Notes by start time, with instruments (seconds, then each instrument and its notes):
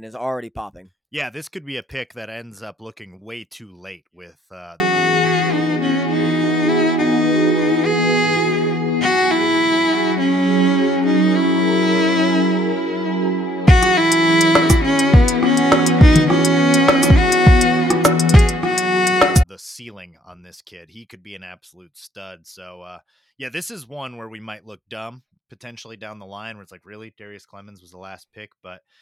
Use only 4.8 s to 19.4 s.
Already playing: string machine E3 B3 C#4 G#4 A#4, cello F#4
5.20 string machine F#4
5.53 cello D#4
5.82 cello C#4
6.11 cello D#4
6.69 cello E4
6.98 cello D#4
7.85 cello G#4
9.02 string machine F#3, cello F#4
9.31 cello E4
9.60 string machine C#4
10.19 cello C#4
10.75 string machine A#4
11.06 cello D#4
11.35 cello E4
13.68 string machine E3, cello F#4, kick
13.83 cross-stick, closed hi-hat
13.97 cello E4, string machine F#4
14.12 string machine B3, closed hi-hat
14.41 closed hi-hat
14.55 snare
14.70 kick, cross-stick, closed hi-hat, shaker
14.84 cello C#4
14.99 closed hi-hat
15.14 cello B3, kick
15.28 closed hi-hat
15.43 cello C#4, cross-stick
15.57 closed hi-hat
15.72 snare
15.86 closed hi-hat
16.01 cello D#4, kick
16.16 closed hi-hat, high tom
16.30 cello C#4, cross-stick
16.45 closed hi-hat
16.74 closed hi-hat
16.88 snare
17.03 cross-stick, closed hi-hat, shaker
17.10 kick
17.18 cello F#4
17.32 closed hi-hat
17.47 kick
17.61 closed hi-hat
17.90 cross-stick, closed hi-hat
18.05 snare, shaker
18.20 closed hi-hat
18.29 closed hi-hat
18.34 string machine F#3, cello G#4, kick
18.39 closed hi-hat
18.49 closed hi-hat
18.55 string machine A#4
18.63 cello F#4, cross-stick
18.78 closed hi-hat
18.91 string machine C#4
19.07 closed hi-hat
19.21 snare
19.36 kick, closed hi-hat, shaker